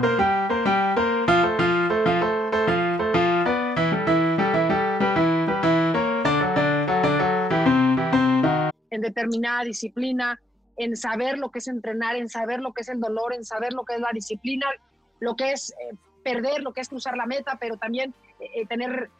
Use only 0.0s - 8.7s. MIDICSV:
0, 0, Header, 1, 2, 480
1, 0, Start_track
1, 0, Tempo, 311042
1, 287, Time_signature, 4, 2, 24, 8
1, 13446, End_track
2, 0, Start_track
2, 0, Title_t, "Grand piano"
2, 0, Program_c, 0, 0
2, 45, Note_on_c, 0, 58, 74
2, 48, Note_on_c, 0, 70, 84
2, 54, Note_on_c, 0, 72, 86
2, 243, Note_off_c, 0, 58, 0
2, 244, Note_off_c, 0, 70, 0
2, 248, Note_off_c, 0, 72, 0
2, 284, Note_on_c, 0, 55, 75
2, 291, Note_on_c, 0, 67, 87
2, 294, Note_on_c, 0, 79, 81
2, 679, Note_off_c, 0, 55, 0
2, 683, Note_off_c, 0, 67, 0
2, 685, Note_off_c, 0, 79, 0
2, 764, Note_on_c, 0, 58, 76
2, 773, Note_on_c, 0, 70, 67
2, 775, Note_on_c, 0, 72, 76
2, 962, Note_off_c, 0, 58, 0
2, 968, Note_off_c, 0, 70, 0
2, 968, Note_off_c, 0, 72, 0
2, 1010, Note_on_c, 0, 55, 90
2, 1010, Note_on_c, 0, 67, 80
2, 1016, Note_on_c, 0, 79, 86
2, 1402, Note_off_c, 0, 55, 0
2, 1402, Note_off_c, 0, 67, 0
2, 1406, Note_off_c, 0, 79, 0
2, 1488, Note_on_c, 0, 58, 76
2, 1491, Note_on_c, 0, 70, 88
2, 1498, Note_on_c, 0, 72, 78
2, 1881, Note_off_c, 0, 58, 0
2, 1883, Note_off_c, 0, 70, 0
2, 1887, Note_off_c, 0, 72, 0
2, 1972, Note_on_c, 0, 53, 88
2, 1975, Note_on_c, 0, 65, 95
2, 1981, Note_on_c, 0, 77, 97
2, 2167, Note_off_c, 0, 53, 0
2, 2169, Note_off_c, 0, 65, 0
2, 2172, Note_off_c, 0, 77, 0
2, 2207, Note_on_c, 0, 57, 68
2, 2212, Note_on_c, 0, 69, 77
2, 2219, Note_on_c, 0, 72, 74
2, 2404, Note_off_c, 0, 57, 0
2, 2407, Note_off_c, 0, 69, 0
2, 2411, Note_off_c, 0, 72, 0
2, 2450, Note_on_c, 0, 53, 84
2, 2453, Note_on_c, 0, 65, 86
2, 2458, Note_on_c, 0, 77, 87
2, 2843, Note_off_c, 0, 53, 0
2, 2844, Note_off_c, 0, 65, 0
2, 2847, Note_off_c, 0, 77, 0
2, 2928, Note_on_c, 0, 57, 81
2, 2934, Note_on_c, 0, 69, 76
2, 2936, Note_on_c, 0, 72, 74
2, 3124, Note_off_c, 0, 57, 0
2, 3128, Note_off_c, 0, 69, 0
2, 3129, Note_off_c, 0, 72, 0
2, 3174, Note_on_c, 0, 53, 87
2, 3178, Note_on_c, 0, 65, 78
2, 3186, Note_on_c, 0, 77, 81
2, 3368, Note_off_c, 0, 53, 0
2, 3370, Note_off_c, 0, 65, 0
2, 3375, Note_off_c, 0, 77, 0
2, 3413, Note_on_c, 0, 57, 73
2, 3415, Note_on_c, 0, 69, 81
2, 3426, Note_on_c, 0, 72, 72
2, 3804, Note_off_c, 0, 57, 0
2, 3805, Note_off_c, 0, 69, 0
2, 3812, Note_off_c, 0, 72, 0
2, 3893, Note_on_c, 0, 57, 73
2, 3894, Note_on_c, 0, 69, 82
2, 3901, Note_on_c, 0, 72, 85
2, 4087, Note_off_c, 0, 57, 0
2, 4088, Note_off_c, 0, 69, 0
2, 4092, Note_off_c, 0, 72, 0
2, 4126, Note_on_c, 0, 53, 77
2, 4134, Note_on_c, 0, 65, 76
2, 4138, Note_on_c, 0, 77, 86
2, 4520, Note_off_c, 0, 53, 0
2, 4525, Note_off_c, 0, 65, 0
2, 4527, Note_off_c, 0, 77, 0
2, 4614, Note_on_c, 0, 57, 76
2, 4619, Note_on_c, 0, 69, 68
2, 4623, Note_on_c, 0, 72, 68
2, 4808, Note_off_c, 0, 57, 0
2, 4811, Note_off_c, 0, 69, 0
2, 4813, Note_off_c, 0, 72, 0
2, 4848, Note_on_c, 0, 53, 92
2, 4851, Note_on_c, 0, 65, 86
2, 4858, Note_on_c, 0, 77, 80
2, 5241, Note_off_c, 0, 53, 0
2, 5243, Note_off_c, 0, 65, 0
2, 5247, Note_off_c, 0, 77, 0
2, 5331, Note_on_c, 0, 59, 83
2, 5337, Note_on_c, 0, 71, 73
2, 5341, Note_on_c, 0, 74, 80
2, 5722, Note_off_c, 0, 59, 0
2, 5726, Note_off_c, 0, 71, 0
2, 5728, Note_off_c, 0, 74, 0
2, 5809, Note_on_c, 0, 52, 93
2, 5815, Note_on_c, 0, 64, 85
2, 5817, Note_on_c, 0, 76, 87
2, 6004, Note_off_c, 0, 52, 0
2, 6008, Note_off_c, 0, 64, 0
2, 6009, Note_off_c, 0, 76, 0
2, 6046, Note_on_c, 0, 55, 69
2, 6049, Note_on_c, 0, 67, 64
2, 6056, Note_on_c, 0, 69, 68
2, 6243, Note_off_c, 0, 55, 0
2, 6245, Note_off_c, 0, 67, 0
2, 6248, Note_off_c, 0, 69, 0
2, 6277, Note_on_c, 0, 52, 84
2, 6280, Note_on_c, 0, 64, 85
2, 6284, Note_on_c, 0, 76, 88
2, 6674, Note_off_c, 0, 52, 0
2, 6676, Note_off_c, 0, 64, 0
2, 6679, Note_off_c, 0, 76, 0
2, 6762, Note_on_c, 0, 55, 80
2, 6770, Note_on_c, 0, 67, 83
2, 6775, Note_on_c, 0, 69, 86
2, 6960, Note_off_c, 0, 55, 0
2, 6965, Note_off_c, 0, 67, 0
2, 6968, Note_off_c, 0, 69, 0
2, 7000, Note_on_c, 0, 52, 82
2, 7004, Note_on_c, 0, 64, 81
2, 7009, Note_on_c, 0, 76, 82
2, 7199, Note_off_c, 0, 52, 0
2, 7202, Note_off_c, 0, 64, 0
2, 7204, Note_off_c, 0, 76, 0
2, 7242, Note_on_c, 0, 55, 77
2, 7250, Note_on_c, 0, 67, 82
2, 7252, Note_on_c, 0, 69, 78
2, 7637, Note_off_c, 0, 55, 0
2, 7642, Note_off_c, 0, 67, 0
2, 7643, Note_off_c, 0, 69, 0
2, 7721, Note_on_c, 0, 55, 88
2, 7726, Note_on_c, 0, 67, 76
2, 7729, Note_on_c, 0, 71, 78
2, 7920, Note_off_c, 0, 55, 0
2, 7923, Note_off_c, 0, 67, 0
2, 7924, Note_off_c, 0, 71, 0
2, 7960, Note_on_c, 0, 52, 89
2, 7963, Note_on_c, 0, 64, 86
2, 7967, Note_on_c, 0, 76, 77
2, 8356, Note_off_c, 0, 52, 0
2, 8358, Note_off_c, 0, 64, 0
2, 8360, Note_off_c, 0, 76, 0
2, 8446, Note_on_c, 0, 55, 65
2, 8454, Note_on_c, 0, 67, 68
2, 8459, Note_on_c, 0, 71, 76
2, 8643, Note_off_c, 0, 55, 0
2, 8647, Note_off_c, 0, 67, 0
2, 8650, Note_off_c, 0, 71, 0
2, 8686, Note_on_c, 0, 52, 94
2, 8694, Note_on_c, 0, 64, 87
2, 8697, Note_on_c, 0, 76, 87
2, 9079, Note_off_c, 0, 52, 0
2, 9084, Note_off_c, 0, 64, 0
2, 9086, Note_off_c, 0, 76, 0
2, 9167, Note_on_c, 0, 58, 75
2, 9173, Note_on_c, 0, 70, 80
2, 9176, Note_on_c, 0, 73, 81
2, 9560, Note_off_c, 0, 58, 0
2, 9564, Note_off_c, 0, 70, 0
2, 9565, Note_off_c, 0, 73, 0
2, 9640, Note_on_c, 0, 50, 88
2, 9644, Note_on_c, 0, 62, 92
2, 9648, Note_on_c, 0, 74, 96
2, 9839, Note_off_c, 0, 50, 0
2, 9842, Note_off_c, 0, 62, 0
2, 9844, Note_off_c, 0, 74, 0
2, 9882, Note_on_c, 0, 54, 66
2, 9885, Note_on_c, 0, 66, 76
2, 9887, Note_on_c, 0, 69, 68
2, 10080, Note_off_c, 0, 54, 0
2, 10082, Note_off_c, 0, 66, 0
2, 10084, Note_off_c, 0, 69, 0
2, 10122, Note_on_c, 0, 50, 92
2, 10127, Note_on_c, 0, 62, 86
2, 10132, Note_on_c, 0, 74, 78
2, 10517, Note_off_c, 0, 50, 0
2, 10520, Note_off_c, 0, 62, 0
2, 10523, Note_off_c, 0, 74, 0
2, 10609, Note_on_c, 0, 54, 79
2, 10612, Note_on_c, 0, 66, 85
2, 10617, Note_on_c, 0, 69, 80
2, 10805, Note_off_c, 0, 54, 0
2, 10806, Note_off_c, 0, 66, 0
2, 10809, Note_off_c, 0, 69, 0
2, 10853, Note_on_c, 0, 50, 92
2, 10857, Note_on_c, 0, 62, 86
2, 10860, Note_on_c, 0, 74, 86
2, 11047, Note_off_c, 0, 50, 0
2, 11049, Note_off_c, 0, 62, 0
2, 11051, Note_off_c, 0, 74, 0
2, 11095, Note_on_c, 0, 54, 77
2, 11099, Note_on_c, 0, 66, 81
2, 11104, Note_on_c, 0, 69, 84
2, 11485, Note_off_c, 0, 54, 0
2, 11488, Note_off_c, 0, 66, 0
2, 11491, Note_off_c, 0, 69, 0
2, 11579, Note_on_c, 0, 52, 90
2, 11584, Note_on_c, 0, 64, 81
2, 11586, Note_on_c, 0, 67, 86
2, 11771, Note_off_c, 0, 52, 0
2, 11774, Note_off_c, 0, 64, 0
2, 11775, Note_off_c, 0, 67, 0
2, 11813, Note_on_c, 0, 48, 90
2, 11817, Note_on_c, 0, 60, 84
2, 11825, Note_on_c, 0, 72, 82
2, 12204, Note_off_c, 0, 48, 0
2, 12206, Note_off_c, 0, 60, 0
2, 12211, Note_off_c, 0, 72, 0
2, 12300, Note_on_c, 0, 52, 76
2, 12301, Note_on_c, 0, 64, 73
2, 12306, Note_on_c, 0, 67, 72
2, 12491, Note_off_c, 0, 52, 0
2, 12492, Note_off_c, 0, 64, 0
2, 12495, Note_off_c, 0, 67, 0
2, 12535, Note_on_c, 0, 48, 81
2, 12540, Note_on_c, 0, 60, 90
2, 12543, Note_on_c, 0, 72, 93
2, 12925, Note_off_c, 0, 48, 0
2, 12928, Note_off_c, 0, 60, 0
2, 12930, Note_off_c, 0, 72, 0
2, 13012, Note_on_c, 0, 51, 80
2, 13020, Note_on_c, 0, 63, 78
2, 13024, Note_on_c, 0, 66, 88
2, 13404, Note_off_c, 0, 51, 0
2, 13408, Note_off_c, 0, 63, 0
2, 13411, Note_off_c, 0, 66, 0
2, 13446, End_track
0, 0, End_of_file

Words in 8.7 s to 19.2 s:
determinada disciplina, en saber lo que es entrenar, en saber lo que es el dolor, en saber lo que es la disciplina, lo que es eh, perder, lo que es cruzar la meta, pero también eh, tener